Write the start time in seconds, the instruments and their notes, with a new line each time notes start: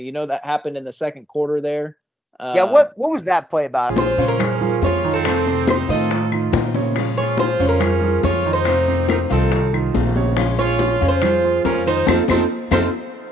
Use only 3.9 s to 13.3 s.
Already playing: upright bass A#1, grand piano F3 F4 G#4, steel-string acoustic guitar F3 G#3 C#4 F4
3.96 trumpet F4, cuban tres C5, high bongo, high conga
4.18 upright bass A#2, grand piano C#3 C#4 C#5, steel-string acoustic guitar G#3 C#4 F4, high bongo, high conga
4.27 trumpet C#4, cuban tres A#4
4.39 grand piano F3 F4 G#4, muted steel-string acoustic guitar stroke, high bongo, high conga, low conga, claves
4.61 grand piano F3 F4 G#4, high conga, low conga
4.81 upright bass F2, steel-string acoustic guitar F3 G#3 C#4 F4, trumpet F4, cuban tres C#5, high bongo, low bongo, high conga
5.04 grand piano D#3 D#4 F4, high bongo
5.13 trumpet C4, cuban tres A4
5.25 steel-string acoustic guitar C3 D#3 A3 C4 F4, grand piano C3 C4 C5, high bongo, high conga, claves
5.46 grand piano C3 C4 C5, high bongo, high conga
5.67 trumpet D#4, cuban tres C5, high bongo, high conga, claves
5.88 upright bass A2, grand piano D#3 D#4 F4, steel-string acoustic guitar D#3 A3 C4 F4, trumpet A4, cuban tres D#5, high bongo
6.10 muted steel-string acoustic guitar stroke, high bongo, high conga
6.32 grand piano D#3 D#4 F4, high conga, claves
6.52 upright bass A#2, steel-string acoustic guitar D#3 A3 C4 F4, high bongo, high conga
6.74 grand piano C#3 C#5, low bongo, high conga
6.95 steel-string acoustic guitar F3 G#3 C#4 F4, high bongo, high conga, claves
7.17 grand piano F3 F4 G#4, trumpet F4, cuban tres C#5, high bongo, high conga
7.37 trumpet F4, cuban tres C5, high bongo, high conga
7.59 upright bass F2, grand piano C#3 C#4 C#5, steel-string acoustic guitar G#3 C#4 F4, high bongo, high conga
7.68 trumpet C#4, cuban tres A#4
7.80 grand piano F3 F4 G#4, muted steel-string acoustic guitar stroke, high bongo, high conga, low conga, claves
8.02 grand piano F3 F4 G#4, high conga, low conga
8.23 upright bass F2, steel-string acoustic guitar F3 G#3 C#4 F4, trumpet F4, cuban tres C#5, high bongo, low bongo, high conga
8.44 grand piano D#3 D#4 F4, high bongo
8.53 trumpet D#4, cuban tres C5
8.65 steel-string acoustic guitar C3 D#3 A3 C4 F4, grand piano C3 C4 C5, high bongo, high conga, claves
8.88 grand piano C3 C4 C5, high bongo, high conga
9.09 trumpet D#4, cuban tres A#4, high bongo, high conga, claves
9.30 upright bass C2, grand piano D#3 D#4 F4, steel-string acoustic guitar D#3 A3 C4 F4, trumpet C4, cuban tres A4, high bongo
9.52 muted steel-string acoustic guitar stroke, high bongo, high conga
9.73 grand piano D#3 D#4 F4, high conga, claves
9.94 upright bass A#1, steel-string acoustic guitar D#3 A3 C4 F4, high bongo, low bongo, high conga
10.16 grand piano C#3 C#5, high bongo, high conga
10.36 steel-string acoustic guitar F3 G#3 C#4 F4, high bongo, high conga, claves
10.58 grand piano F3 F4 G#4, trumpet F4, cuban tres C#5, high bongo, high conga
10.79 high bongo, high conga
11.01 upright bass F2, grand piano C#3 C#4 C#5, steel-string acoustic guitar G#3 C#4 F4, high bongo, high conga
11.08 trumpet F4, cuban tres C5
11.22 grand piano F3 F4 G#4, muted steel-string acoustic guitar stroke, high bongo, high conga, low conga, claves
11.44 grand piano F3 F4 G#4, high conga
11.64 upright bass F2, steel-string acoustic guitar F3 G#3 C#4 F4, trumpet C#4, cuban tres A#4, high bongo, low bongo, high conga
11.86 grand piano D#3 D#4 F4, trumpet D#4, cuban tres C5, high bongo
12.07 upright bass F2, steel-string acoustic guitar F3 A3 C4, trumpet C4, grand piano C4 D#4 F4, cuban tres F4 A4 C5, low bongo, high conga, claves
12.28 upright bass F2, steel-string acoustic guitar F3 A3 C4, trumpet C4, grand piano C4 D#4 F4, cuban tres F4 A4 C5, low bongo, high conga, claves
12.71 upright bass F2, steel-string acoustic guitar F3 A3 C4, trumpet C4, grand piano C4 D#4 F4, cuban tres F4 A4 C5, low bongo, high conga, claves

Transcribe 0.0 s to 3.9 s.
You know that happened in the second quarter there. yeah, Uh, what what was that play about?